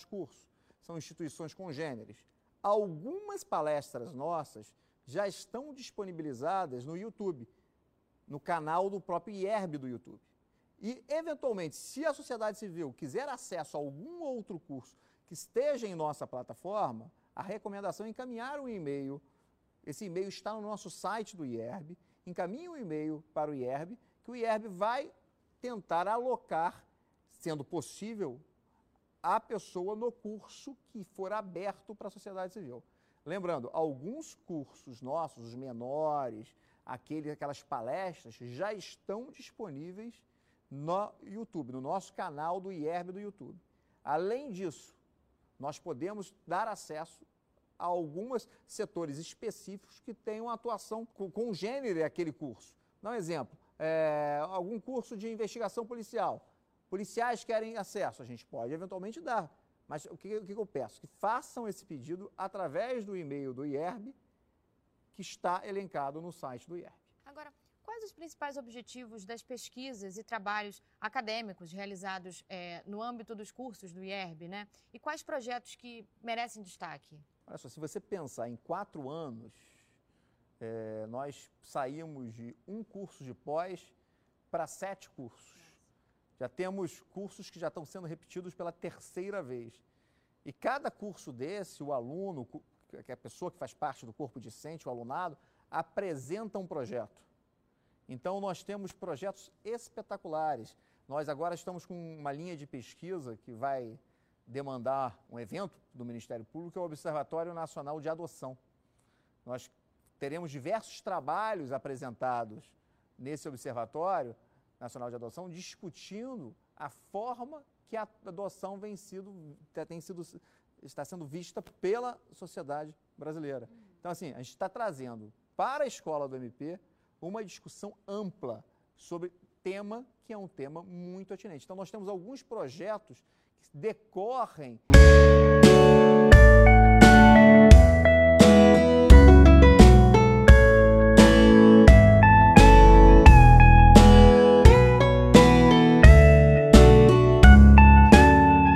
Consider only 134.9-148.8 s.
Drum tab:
CC |x-------|--------|--------|--------|
HH |--o-o-o-|o-o-o-o-|o-o-o-o-|o-o-o-o-|
SD |--o---o-|--o---o-|--o---o-|--o---o-|
BD |o---o---|o---o---|o---o---|o---o---|

CC |--------|
HH |o-o-o-o-|
SD |--o---o-|
BD |o---o---|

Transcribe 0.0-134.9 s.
cursos. São instituições congêneres. Algumas palestras nossas já estão disponibilizadas no YouTube, no canal do próprio IERB do YouTube. E, eventualmente, se a sociedade civil quiser acesso a algum outro curso que esteja em nossa plataforma, a recomendação é encaminhar um e-mail. Esse e-mail está no nosso site do IERB. Encaminhe o um e-mail para o IERB, que o IERB vai tentar alocar, sendo possível, a pessoa no curso que for aberto para a sociedade civil. Lembrando, alguns cursos nossos, os menores, aqueles, aquelas palestras, já estão disponíveis no YouTube, no nosso canal do IERB do YouTube. Além disso, nós podemos dar acesso a alguns setores específicos que tenham atuação gênero aquele curso. Dá um exemplo, é, algum curso de investigação policial. Policiais querem acesso, a gente pode eventualmente dar. Mas o que, o que eu peço? Que façam esse pedido através do e-mail do IERB, que está elencado no site do IERB. Agora, Quais os principais objetivos das pesquisas e trabalhos acadêmicos realizados é, no âmbito dos cursos do IERB, né? E quais projetos que merecem destaque? Olha só, se você pensar em quatro anos, é, nós saímos de um curso de pós para sete cursos. Já temos cursos que já estão sendo repetidos pela terceira vez. E cada curso desse, o aluno, que é a pessoa que faz parte do corpo discente, o alunado, apresenta um projeto. Então, nós temos projetos espetaculares. Nós agora estamos com uma linha de pesquisa que vai demandar um evento do Ministério Público, é o Observatório Nacional de Adoção. Nós teremos diversos trabalhos apresentados nesse Observatório Nacional de Adoção discutindo a forma que a adoção vem sido, tem sido, está sendo vista pela sociedade brasileira. Então, assim, a gente está trazendo para a escola do MP uma discussão ampla sobre tema que é um tema muito atinente. Então, nós temos alguns projetos que decorrem,